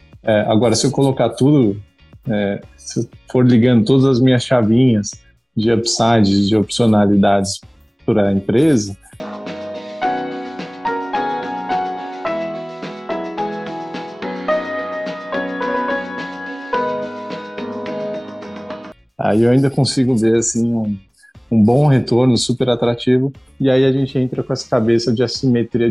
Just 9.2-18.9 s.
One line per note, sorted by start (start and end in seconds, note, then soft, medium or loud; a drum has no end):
9.20 9.45 G#1 loud
9.20 10.04 G#3 medium
9.20 9.44 G#3 medium
9.20 10.04 A#3 medium
9.20 10.03 B3 medium
9.20 9.46 B3 medium
9.20 9.47 D#4 medium
9.20 10.04 F#4 medium
9.20 9.46 A#4 medium
9.20 10.02 F#5 loud
9.32 hi-hat pedal medium
9.32 open hi-hat medium
9.32 shaker medium
9.46 9.73 F#1 loud
9.46 9.74 G#3 medium
9.46 9.75 B3 medium
9.46 9.74 D#4 medium
9.46 9.73 A#4 medium
9.46 snare loud
9.46 hi-hat pedal medium
9.46 open hi-hat medium
9.46 shaker medium
9.61 hi-hat pedal medium
9.61 open hi-hat soft
9.61 shaker medium
9.74 10.01 A#1 medium
9.74 10.02 G#3 soft
9.74 10.02 B3 medium
9.74 10.03 D#4 medium
9.74 10.02 A#4 medium
9.74 hi-hat pedal medium
9.74 open hi-hat medium
9.74 shaker medium
9.89 hi-hat pedal medium
9.89 open hi-hat soft
9.89 shaker soft
10.02 10.42 B1 loud
10.02 10.30 B2 medium
10.02 11.13 D#3 medium
10.02 10.31 D#3 medium
10.02 10.31 F#3 medium
10.02 11.13 B3 medium
10.02 10.31 B3 loud
10.02 10.30 C#4 medium
10.02 11.14 C#4 medium
10.02 10.83 F#4 medium
10.02 10.29 F#4 loud
10.02 10.89 F#5 loud
10.02 kick loud
10.02 hi-hat pedal medium
10.02 open hi-hat loud
10.02 shaker medium
10.17 hi-hat pedal medium
10.17 open hi-hat soft
10.17 shaker medium
10.30 10.57 F#3 medium
10.30 10.58 B3 soft
10.30 10.59 C#4 medium
10.30 10.58 F#4 medium
10.30 hi-hat pedal medium
10.30 open hi-hat medium
10.45 10.84 B1 medium
10.45 hi-hat pedal medium
10.45 open hi-hat medium
10.45 shaker soft
10.58 10.86 F#3 medium
10.58 10.87 B3 medium
10.58 10.86 C#4 medium
10.58 10.85 F#4 medium
10.58 snare loud
10.58 hi-hat pedal medium
10.58 open hi-hat loud
10.58 shaker medium
10.73 hi-hat pedal medium
10.73 shaker soft
10.85 11.39 C#2 medium
10.85 11.14 B3 soft
10.85 11.15 C#4 medium
10.85 11.14 F#4 medium
10.85 11.13 A#4 medium
10.85 11.15 A#5 loud
10.85 kick loud
10.85 hi-hat pedal medium
10.85 open hi-hat medium
10.85 shaker medium
10.89 11.14 F#3 medium
11.00 open hi-hat soft
11.00 shaker medium
11.13 11.43 B2 medium
11.13 11.40 D#3 medium
11.13 11.43 D#3 medium
11.13 11.43 F#3 loud
11.13 11.40 B3 soft
11.13 11.43 B3 loud
11.13 11.40 C#4 medium
11.13 11.42 C#4 loud
11.13 11.40 F#4 loud
11.13 11.67 G#4 medium
11.13 11.66 G#5 loud
11.13 kick medium
11.13 hi-hat pedal medium
11.13 open hi-hat medium
11.13 shaker medium
11.29 hi-hat pedal medium
11.29 shaker medium
11.42 11.95 B1 loud
11.42 11.69 F#3 soft
11.42 11.70 B3 medium
11.42 11.71 C#4 medium
11.42 11.70 F#4 medium
11.42 kick medium
11.42 hi-hat pedal medium
11.42 open hi-hat medium
11.42 shaker medium
11.56 open hi-hat soft
11.56 shaker medium
11.69 11.98 F#3 medium
11.69 11.98 B3 medium
11.69 11.97 C#4 medium
11.69 12.23 F#4 medium
11.69 11.96 F#4 medium
11.69 12.28 F#5 medium
11.69 snare loud
11.69 hi-hat pedal medium
11.69 open hi-hat medium
11.69 shaker medium
11.85 hi-hat pedal medium
11.85 open hi-hat soft
11.85 shaker medium
11.97 12.26 F#3 soft
11.97 12.26 B3 medium
11.97 12.27 C#4 medium
11.97 12.26 F#4 medium
11.97 hi-hat pedal medium
11.97 open hi-hat medium
12.12 hi-hat pedal medium
12.12 open hi-hat soft
12.12 shaker soft
12.25 13.07 E2 loud
12.25 12.54 E3 medium
12.25 12.55 G#3 medium
12.25 12.55 B3 medium
12.25 13.07 E4 medium
12.25 12.54 E4 loud
12.25 12.53 F#4 loud
12.25 13.08 E5 loud
12.25 kick loud
12.25 hi-hat pedal medium
12.25 open hi-hat loud
12.25 shaker medium
12.40 snare soft
12.40 hi-hat pedal medium
12.40 open hi-hat soft
12.40 shaker medium
12.54 12.82 B3 soft
12.54 12.82 E4 soft
12.54 12.82 F#4 medium
12.54 hi-hat pedal medium
12.54 open hi-hat medium
12.69 hi-hat pedal medium
12.69 open hi-hat medium
12.69 shaker medium
12.82 13.10 G#3 medium
12.82 13.11 B3 medium
12.82 13.10 E4 medium
12.82 13.09 F#4 medium
12.82 snare loud
12.82 hi-hat pedal medium
12.82 open hi-hat loud
12.82 shaker medium
12.96 hi-hat pedal medium
12.96 open hi-hat soft
12.96 shaker soft
13.09 13.63 E2 medium
13.09 13.47 F#3 medium
13.09 13.48 G#3 medium
13.09 13.38 B3 medium
13.09 13.37 E4 medium
13.09 13.39 E4 medium
13.09 13.38 F#4 medium
13.09 13.39 E5 medium
13.09 kick medium
13.09 hi-hat pedal medium
13.09 open hi-hat medium
13.09 shaker medium
13.24 hi-hat pedal medium
13.24 open hi-hat soft
13.24 shaker medium
13.38 13.66 E3 medium
13.38 13.66 G#3 medium
13.38 13.67 B3 medium
13.38 13.66 E4 loud
13.38 13.65 F#4 loud
13.38 14.19 G#4 medium
13.38 14.18 G#5 medium
13.38 kick loud
13.38 hi-hat pedal medium
13.38 open hi-hat medium
13.38 shaker medium
13.52 hi-hat pedal medium
13.52 shaker medium
13.66 13.93 B1 loud
13.66 13.93 B3 medium
13.66 13.95 E4 medium
13.66 13.94 F#4 medium
13.66 kick medium
13.66 hi-hat pedal medium
13.66 open hi-hat medium
13.66 shaker medium
13.80 open hi-hat medium
13.80 shaker medium
13.93 14.21 B1 medium
13.93 14.22 G#3 medium
13.93 14.22 B3 medium
13.93 14.23 E4 medium
13.93 14.21 F#4 medium
13.93 snare loud
13.93 hi-hat pedal medium
13.93 open hi-hat medium
13.93 shaker medium
14.08 hi-hat pedal medium
14.08 shaker medium
14.22 14.88 F#2 loud
14.22 15.02 F#3 medium
14.22 14.49 F#3 medium
14.22 15.03 B3 medium
14.22 14.50 B3 medium
14.22 14.50 C#4 medium
14.22 15.03 C#4 medium
14.22 14.50 B4 medium
14.22 kick loud
14.22 crash medium
14.35 open hi-hat soft
14.35 shaker soft
14.48 14.78 F#2 medium
14.48 14.78 C#3 medium
14.48 14.78 F#3 medium
14.48 14.79 B3 medium
14.48 14.78 C#4 loud
14.48 15.31 D#4 medium
14.48 14.77 B4 loud
14.48 15.29 D#5 loud
14.48 hi-hat pedal medium
14.48 open hi-hat loud
14.48 shaker medium
14.64 hi-hat pedal medium
14.64 shaker medium
14.78 15.04 F#3 medium
14.78 15.06 B3 soft
14.78 15.07 C#4 medium
14.78 15.06 B4 medium
14.78 hi-hat pedal medium
14.78 open hi-hat medium
14.92 15.31 B1 medium
14.92 open hi-hat medium
14.92 shaker soft
15.06 15.34 F#3 medium
15.06 15.35 B3 medium
15.06 15.33 C#4 medium
15.06 15.32 B4 medium
15.06 snare loud
15.06 hi-hat pedal medium
15.06 open hi-hat medium
15.06 shaker medium
15.20 hi-hat pedal medium
15.20 open hi-hat soft
15.20 shaker medium
15.32 15.86 B1 medium
15.32 15.59 F#3 medium
15.32 15.59 B3 soft
15.32 15.62 B3 medium
15.32 15.61 C#4 medium
15.32 15.63 C#4 medium
15.32 15.62 B4 medium
15.32 15.62 C#5 loud
15.32 kick loud
15.32 hi-hat pedal medium
15.32 open hi-hat medium
15.32 shaker medium
15.37 15.62 F#3 medium
15.48 hi-hat pedal medium
15.48 open hi-hat medium
15.48 shaker medium
15.60 15.90 F#2 loud
15.60 15.90 C#3 loud
15.60 15.91 F#3 loud
15.60 15.69 B3 medium
15.60 15.91 B3 loud
15.60 15.89 C#4 loud
15.60 15.68 B4 medium
15.60 15.88 B4 loud
15.60 kick loud
15.60 hi-hat pedal medium
15.60 open hi-hat medium
15.60 shaker medium
15.68 15.76 C#5 medium
15.74 15.90 B3 medium
15.74 15.88 B4 medium
15.74 hi-hat pedal medium
15.74 open hi-hat soft
15.74 shaker soft
15.88 16.42 F#2 loud
15.88 16.18 B3 medium
15.88 16.18 C#4 medium
15.88 16.43 C#4 medium
15.88 16.18 B4 medium
15.88 16.41 C#5 loud
15.88 kick medium
15.88 hi-hat pedal medium
15.88 open hi-hat medium
15.88 shaker medium
15.93 16.16 F#3 soft
16.04 hi-hat pedal medium
16.04 open hi-hat medium
16.04 shaker medium
16.18 16.46 F#3 medium
16.18 16.47 B3 medium
16.18 16.45 C#4 medium
16.18 16.44 B4 medium
16.18 snare loud
16.18 hi-hat pedal medium
16.18 open hi-hat medium
16.18 shaker medium
16.32 hi-hat pedal medium
16.32 open hi-hat soft
16.32 shaker medium
16.45 16.74 F#3 medium
16.45 16.73 B3 medium
16.45 16.74 C#4 medium
16.45 16.74 B4 medium
16.45 hi-hat pedal medium
16.45 open hi-hat medium
16.60 hi-hat pedal medium
16.60 open hi-hat soft
16.60 shaker soft
16.73 17.54 G#1 medium
16.73 17.02 G#2 medium
16.73 17.02 D#3 medium
16.73 17.56 G#3 medium
16.73 17.02 G#3 medium
16.73 17.02 B3 loud
16.73 17.56 B3 medium
16.73 17.01 D#4 medium
16.73 18.92 A#4 medium
16.73 17.00 A#4 medium
16.73 18.38 B4 loud
16.73 kick loud
16.73 hi-hat pedal medium
16.73 open hi-hat loud
16.73 shaker medium
16.88 hi-hat pedal medium
16.88 open hi-hat soft
16.88 shaker medium
17.01 17.28 G#3 soft
17.01 17.29 B3 medium
17.01 17.30 D#4 medium
17.01 17.30 A#4 medium
17.01 hi-hat pedal medium
17.01 open hi-hat medium
17.01 shaker medium
17.16 hi-hat pedal medium
17.16 open hi-hat soft
17.16 shaker soft
17.29 17.58 G#3 medium
17.29 17.58 B3 medium
17.29 17.57 D#4 medium
17.29 17.56 A#4 medium
17.29 snare loud
17.29 hi-hat pedal medium
17.29 open hi-hat loud
17.29 shaker medium
17.44 hi-hat pedal medium
17.44 shaker soft
17.57 18.10 G#1 loud
17.57 17.83 G#3 medium
17.57 17.85 G#3 medium
17.57 17.83 A#3 soft
17.57 17.83 B3 medium
17.57 17.86 B3 medium
17.57 17.86 D#4 medium
17.57 17.86 A#4 medium
17.57 kick loud
17.57 hi-hat pedal medium
17.57 open hi-hat medium
17.57 shaker medium
17.72 open hi-hat medium
17.72 shaker medium
17.85 18.14 G#2 medium
17.85 18.14 D#3 medium
17.85 18.14 G#3 medium
17.85 18.14 B3 medium
17.85 18.13 D#4 loud
17.85 18.12 A#4 medium
17.85 kick loud
17.85 high tom medium
17.85 shaker medium
18.00 high tom medium
18.00 shaker medium
18.13 18.40 G#1 medium
18.13 18.40 G#3 soft
18.13 18.41 B3 medium
18.13 18.42 D#4 medium
18.13 18.42 A#4 medium
18.13 mid tom medium
18.13 shaker medium
18.28 mid tom medium
18.28 shaker medium
18.41 18.68 F#1 loud
18.41 18.70 G#3 medium
18.41 18.70 B3 medium
18.41 18.69 D#4 medium
18.41 18.68 A#4 medium
18.41 mid tom medium
18.41 shaker medium
18.56 mid tom medium
18.56 shaker medium
18.69 18.92 A#1 medium
18.69 18.92 G#3 medium
18.69 18.92 B3 medium
18.69 18.92 D#4 medium
18.69 18.92 A#4 medium
18.69 floor tom loud
18.69 shaker soft
18.83 floor tom medium
18.83 shaker soft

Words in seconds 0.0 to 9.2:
É, agora, se eu colocar tudo, é, se eu for ligando todas as minhas chavinhas de upsides, de opcionalidades para a empresa,